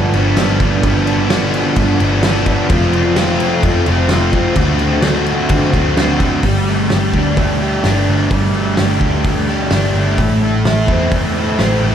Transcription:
Already playing: G2 D3 F3 B3 D4
0.13 G1 F3 B3 D4, crash
0.36 G2 D3 F3 B3 D4, snare, crash
0.59 F3 B3 D4, kick, crash
0.83 G1 G2 D3 F3 B3 D4, kick, crash
1.06 F3 B3 D4, crash
1.28 D3 F3 B3 D4, snare, crash
1.54 crash
1.76 G2, kick, crash
1.99 G1 F3 B3 D4, crash
2.23 G2 D3 F3 B3 D4, snare, crash
2.46 F3 B3 D4, kick, crash
2.69 F1 F3 A3 C4 F4, kick, crash
2.93 A3 C4 F4, crash
3.16 F3 A3 C4 F4, snare, crash
3.40 crash
3.63 F2, kick, crash
3.86 F1 C4 F4, crash
3.91 A3
4.09 F3 A3 C4, snare, crash
4.13 F4
4.32 A3 C4 F4, kick, crash
4.56 D2 D3 A3 C4 F#4, kick, crash
4.78 A3 C4 F#4, crash
5.02 D3 A3 C4, snare, crash
5.07 F#4
5.26 crash
5.49 D3, kick, crash
5.73 D2 A3 C4 F#4, kick, crash
5.97 D3 A3 C4 F#4, snare, crash
6.20 C4 F#4, kick, crash
6.25 A3
6.43 G1 G3, kick, open hi-hat
6.68 A3
6.90 G1 G4, snare, open hi-hat
7.13 D2 D4, kick
7.37 A3, kick, open hi-hat
7.62 G4
7.84 G1 D4, snare, open hi-hat
8.08 G1 A3
8.31 G1 G3, kick, open hi-hat
8.55 A3
8.77 G1 G4, snare, open hi-hat
9.00 D2 D4, kick
9.25 A3, kick, open hi-hat
9.49 G4
9.71 G1 D4, snare, open hi-hat
9.94 G1 A3
10.18 A1 A2, kick, open hi-hat
10.43 A3
10.65 A1 E4, snare, open hi-hat
10.88 E2 C4, kick
11.12 A3, kick, open hi-hat
11.38 E4
11.59 A1 C4, snare, open hi-hat
11.83 A1 A3

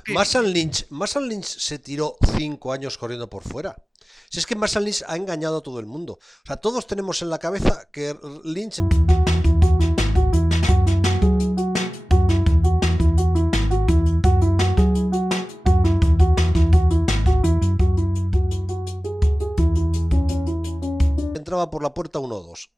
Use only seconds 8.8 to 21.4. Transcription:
Already playing: E4
8.91 E2, kick, closed hi-hat
9.08 F#4, kick, snare, closed hi-hat
9.27 E2, snare, closed hi-hat
9.44 E2 E4, kick, closed hi-hat
9.62 F#4, kick, closed hi-hat
9.79 E4, snare, closed hi-hat
9.98 G#1, snare, closed hi-hat
10.15 F#4, kick, closed hi-hat
10.32 E2 E4, closed hi-hat
10.51 snare
10.63 snare
10.68 F#2 F#4, kick, closed hi-hat
10.86 E4, snare, closed hi-hat
11.04 F#4, snare, closed hi-hat
11.22 F#3 G#4, kick, closed hi-hat
11.40 closed hi-hat
11.57 F#4, closed hi-hat
11.75 snare, closed hi-hat
11.93 closed hi-hat
12.11 F#2 F#4, kick, closed hi-hat
12.29 E4, snare, closed hi-hat
12.46 E2, kick, closed hi-hat
12.64 F#4, closed hi-hat
12.82 E2, snare, closed hi-hat
12.99 E2 E4, kick, closed hi-hat
13.17 F#4, closed hi-hat
13.35 E4, closed hi-hat
13.53 G#1, snare, closed hi-hat
13.70 F#4, closed hi-hat
13.88 E2 E4, kick, closed hi-hat
14.06 closed hi-hat
14.24 F#2 F#4, kick, closed hi-hat
14.41 E4, closed hi-hat
14.59 F#4, snare, closed hi-hat
14.77 F#3 G#4, kick, snare, closed hi-hat
14.95 closed hi-hat
15.12 F#4, closed hi-hat
15.31 snare, closed hi-hat
15.49 closed hi-hat
15.65 F#2 F#4, kick, closed hi-hat
15.84 E4, snare, closed hi-hat
16.02 E2, kick, closed hi-hat
16.19 F#4, kick, closed hi-hat
16.37 E2, snare, closed hi-hat
16.55 E2 E4, kick, snare, closed hi-hat
16.73 F#4, kick, closed hi-hat
16.90 E4, closed hi-hat
17.08 G#1, snare, closed hi-hat
17.26 F#4, kick, snare, closed hi-hat
17.43 E2 E4, closed hi-hat
17.61 F#2, closed hi-hat
17.79 F#2 F#4, kick, closed hi-hat
17.97 E4, closed hi-hat
18.15 closed hi-hat
18.33 F#4, kick, closed hi-hat
18.51 closed hi-hat
18.69 F#4, closed hi-hat
18.87 closed hi-hat
19.04 G#4, closed hi-hat
19.22 kick, closed hi-hat
19.40 G#4, closed hi-hat
19.57 E2 E4, kick, closed hi-hat
19.75 E4, closed hi-hat
19.93 closed hi-hat
20.11 C#4, kick, closed hi-hat
20.29 C#4, closed hi-hat
20.46 E4, closed hi-hat
20.64 closed hi-hat
20.82 C#4, closed hi-hat
21.00 kick, closed hi-hat
21.18 D4, closed hi-hat

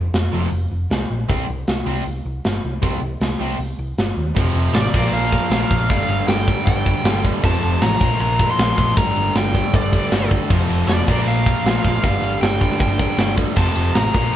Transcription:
0.14 F1, snare, open hi-hat
0.32 F1 F2 C3 F3
0.52 F1, open hi-hat
0.71 F1
0.90 C2, snare, open hi-hat
1.10 A#1
1.29 C2 C3 G3 C4, kick, open hi-hat
1.49 C2
1.68 C2, snare, open hi-hat
1.86 C2 C3 G3 C4
2.06 C2, open hi-hat
2.25 C2
2.45 G1, snare, open hi-hat
2.64 C2
2.82 C2 C3 G3 C4, kick, open hi-hat
3.02 C2
3.20 C2, snare, open hi-hat
3.39 C2 C3 G3 C4
3.59 C2, open hi-hat
3.79 C2
3.98 G1, snare, open hi-hat
4.17 D#2
4.35 F1 F2 C3 F3 C4 G4, kick, crash
4.54 F1, ride
4.74 A1 D5, snare, ride
4.93 A#1 A#2 F3 A#3 F4 C5, kick, crash
5.04 snare
5.12 A#1 F5
5.32 kick, ride
5.50 A#1 A#2 F3 A#3, snare, ride
5.70 A#1, kick, ride
5.88 G1 G2 D3 G3 D4 A4 F5, kick, ride
6.08 G1, ride
6.27 G1 G5, snare, ride
6.47 G2 D3 G3, kick, ride
6.66 G1 G5, kick, ride
6.85 G2 D3 G3, kick, ride
7.04 G1 G2 D3 G3, snare, ride
7.25 kick, snare, ride
7.42 F1 F2 C3 F3 C4 G4 A5, kick, crash
7.62 F1, ride
7.81 A1 A#5, snare, ride
7.99 A#1 A#2 F3 A#3 F4 C5, kick, ride
8.20 A#1 A#5, ride
8.39 kick, ride
8.51 C6
8.57 A#1 A#2 F3 A#3, snare, ride
8.78 A#1 C6, kick, snare, ride
8.95 G1 G2 D3 G3 A3 D4 A#5, kick, ride
9.16 G1, ride
9.35 G1 G5, snare, ride
9.52 G2 D3 G3, kick, ride
9.73 G1 D5, kick, ride
9.93 G2 D3 G3, kick, ride
10.11 G1 G2 D3 G3, snare, ride
10.31 kick, ride
10.49 F1 F2 C3 F3 C4 G4, kick, crash
10.69 F1, ride
10.87 F1 D5, snare, ride
11.07 A#1 A#2 F3 A#3 F4 C5, kick, crash
11.19 snare
11.26 A#1 F5
11.46 kick, ride
11.64 A#1 A#2 F3 A#3, snare, ride
11.84 A#1, kick, snare, ride
12.03 G1 G2 D3 G3 D4 A4 F5, kick, ride
12.22 G1, ride
12.41 G1 G5, snare, ride
12.59 G2 D3 G3, kick, ride
12.71 snare
12.80 G1 G5, kick, ride
12.99 G2 D3 G3, kick, ride
13.17 G1 G2 D3 G3, snare, ride
13.37 kick, snare, ride
13.56 F1 F2 C3 F3 C4 G4 A5, kick, crash
13.76 F1, ride
13.95 A1 A#5, snare, ride
14.13 A#1 A#2 F3 A#3 F4 C5, kick, ride

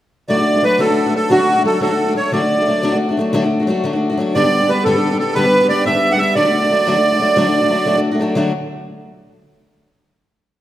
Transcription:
0.28 D3 F#3 A3 D4 F#4 D5
0.37 A3 D4 F#4
0.54 A3 D4 F#4
0.63 F#3 A3 D4 F#4 B4
0.78 D3 F#3 A3 D4 F#4 A4
0.87 A3 D4 F#4
1.06 A3 D4 F#4
1.14 F#3 A3 D4 F#4 A4
1.30 D3 F#3 A3 D4 F#4
1.40 A3 D4 F#4
1.56 A3 D4 F#4
1.64 F#3 A3 D4 F#4 A4
1.80 D3 F#3 A3 D4 F#4 A4
1.89 A3 D4 F#4
2.06 A3 D4 F#4
2.15 F#3 A3 D4 F#4 C#5
2.32 D3 F#3 A3 D4 F#4 D5
2.40 A3 D4 F#4
2.58 A3 D4 F#4
2.66 F#3 A3 D4 F#4
2.82 D3 F#3 A3 D4 F#4
2.92 A3 D4 F#4
3.09 A3 D4 F#4
3.17 F#3 A3 D4 F#4
3.33 D3 F#3 A3 D4 F#4
3.42 A3 D4 F#4
3.60 A3 D4 F#4
3.67 F#3 A3 D4 F#4
3.84 D3 F#3 A3 D4 F#4
3.93 A3 D4 F#4
4.10 A3 D4 F#4
4.18 F#3 A3 D4 F#4
4.35 G2 D3 G3 B3 D4 G4 D5
4.43 G3 B3 D4 G4
4.61 G3 B3 D4 G4
4.69 G3 B3 D4 G4 B4
4.85 G2 D3 G3 B3 D4 G4 A4
4.94 G3 B3 D4 G4
5.11 G3 B3 D4 G4
5.19 G3 B3 D4 G4 A4
5.34 G2 D3 G3 B3 D4 G4 B4
5.44 G3 B3 D4 G4
5.61 G3 B3 D4 G4
5.69 G3 B3 D4 G4 D5
5.85 G2 D3 G3 B3 D4 G4 E5
5.93 G3 B3 D4 G4
6.11 G3 B3 D4 G4 F#5
6.19 G3 B3 D4 G4 E5
6.35 D3 F#3 A3 D4 F#4 D5
6.45 A3 D4 F#4
6.62 A3 D4 F#4
6.70 F#3 A3 D4 F#4
6.86 D3 F#3 A3 D4 F#4
6.95 A3 D4 F#4
7.12 A3 D4 F#4
7.19 F#3 A3 D4 F#4
7.36 D3 F#3 A3 D4 F#4
7.45 A3 D4 F#4
7.61 A3 D4 F#4
7.69 F#3 A3 D4 F#4
7.85 D3 F#3 A3 D4 F#4
7.94 A3 D4 F#4
8.11 A3 D4 F#4
8.19 F#3 A3 D4 F#4
8.35 D3 F#3 A3 D4 F#4

